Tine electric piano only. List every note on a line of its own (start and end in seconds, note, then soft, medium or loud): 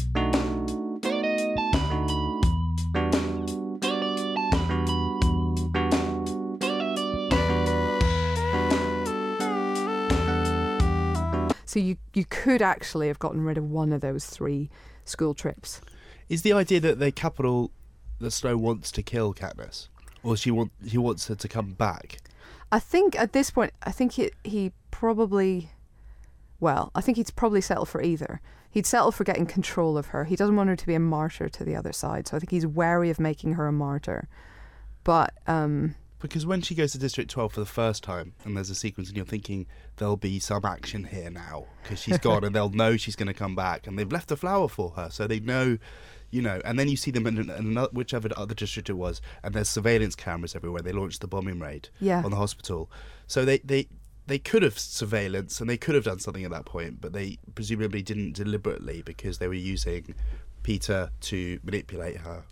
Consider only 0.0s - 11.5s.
0.15 0.94 A3 medium
0.15 0.95 D4 medium
0.15 0.95 D#4 medium
0.15 0.95 F#4 loud
1.03 1.82 A3 medium
1.03 1.82 B3 medium
1.03 1.83 D#4 medium
1.03 1.83 F#4 medium
1.90 2.42 A3 medium
1.90 2.43 D4 medium
1.90 2.43 D#4 medium
1.90 2.43 F#4 medium
2.95 3.74 G3 medium
2.95 3.74 B3 medium
2.95 3.74 D4 medium
2.95 3.74 F#4 loud
3.82 4.61 G3 medium
3.82 4.61 B3 medium
3.82 4.62 D4 medium
3.82 4.62 F#4 medium
4.69 5.64 G3 medium
4.69 5.64 B3 medium
4.69 5.65 D4 medium
4.69 5.65 F#4 loud
5.74 6.53 G3 medium
5.74 6.53 B3 medium
5.74 6.53 D4 medium
5.74 6.54 F#4 loud
6.61 7.40 G3 medium
6.61 7.40 B3 medium
6.61 7.40 D4 medium
6.61 7.41 F#4 medium
7.48 8.01 G3 medium
7.48 8.01 B3 medium
7.48 8.01 D4 medium
7.48 8.01 F#4 medium
8.53 9.32 G3 medium
8.53 9.32 B3 medium
8.53 9.32 D4 medium
8.53 9.32 F#4 medium
9.39 10.19 G3 medium
9.39 10.19 B3 medium
9.39 10.19 D4 medium
9.39 10.20 F#5 medium
10.27 11.22 G3 medium
10.27 11.22 B3 medium
10.27 11.22 D4 medium
10.27 11.22 F#5 medium
11.32 11.53 G3 medium
11.32 11.53 B3 medium
11.32 11.53 D4 medium
11.32 11.53 F#4 medium